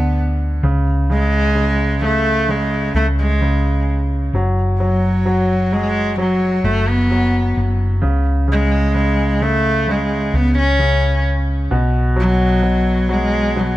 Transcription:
Already playing: fingered electric bass D2, upright piano D3, cello B3
0.63 fingered electric bass C#2, upright piano C#3
1.10 upright piano C#3, cello G#3
1.55 upright piano C#3
2.02 upright piano C#3, cello A3
2.48 upright piano C#3, cello G#3
2.95 fingered electric bass C#2, cello A3
3.19 cello G#3
3.41 upright piano C#3
4.33 fingered electric bass F#1, upright piano F#3
4.80 upright piano F#3, cello F#3
5.26 upright piano F#3
5.72 upright piano F#3, cello G#3
6.18 upright piano F#3, cello F#3
6.64 fingered electric bass F#1, cello A3
6.88 cello B3
7.11 upright piano F#3
7.57 fingered electric bass F#1
8.02 fingered electric bass C#2, upright piano C#3
8.48 upright piano C#3
8.52 cello G#3
8.95 upright piano C#3
9.41 upright piano C#3, cello A3
9.88 upright piano C#3, cello G#3
10.34 fingered electric bass C#2, cello B3
10.58 cello C#4
10.79 upright piano C#3
11.71 fingered electric bass B1, upright piano B2
12.16 upright piano F#3
12.20 cello F#3
12.63 upright piano B2
13.09 upright piano F#3, cello G#3
13.56 upright piano B2, cello F#3

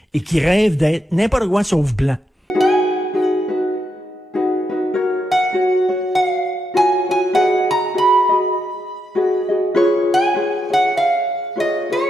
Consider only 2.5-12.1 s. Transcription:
2.55 ukulele D#4 F#4 G#4 B4
2.61 resonator guitar played with a steel bar G#5
3.14 ukulele D#4 F#4 G#4 B4
3.24 resonator guitar played with a steel bar F#5
3.48 ukulele D#4 F#4 B4
4.34 ukulele D#4 F#4 G#4 B4
4.70 ukulele D#4 F#4 B4
4.94 ukulele F#4 A#4 C#5
5.31 resonator guitar played with a steel bar F#5
5.53 ukulele F#4 A#4 C#5
5.89 ukulele F#4 C#5
6.15 resonator guitar played with a steel bar F#5
6.26 resonator guitar played with a steel bar F5
6.74 ukulele F4 F#4 A#4 C#5, resonator guitar played with a steel bar G#5
7.09 ukulele F4 F#4 C#5, resonator guitar played with a steel bar G#5
7.33 ukulele F#4 G#4 B4 D#5, resonator guitar played with a steel bar F#5
7.71 resonator guitar played with a steel bar A#5
7.94 ukulele F#4 G#4 B4 D#5, resonator guitar played with a steel bar B5
8.29 ukulele F#4 G#4 D#5
9.15 ukulele F#4 G#4 B4 D#5
9.49 ukulele F#4 G#4 D#5
9.75 ukulele F4 G#4 B4 C#5
10.14 resonator guitar played with a steel bar G#5
10.34 ukulele F4 G#4 B4 C#5
10.70 ukulele G#4 C#5, resonator guitar played with a steel bar F#5
10.97 resonator guitar played with a steel bar F5
11.56 ukulele F4 G#4 B4 C#5
11.60 resonator guitar played with a steel bar D#5
11.90 ukulele F4 G#4 C#5, resonator guitar played with a steel bar C#5

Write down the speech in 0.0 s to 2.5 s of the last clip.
et qui rêvent d'être n'importe quoi sauf blanc.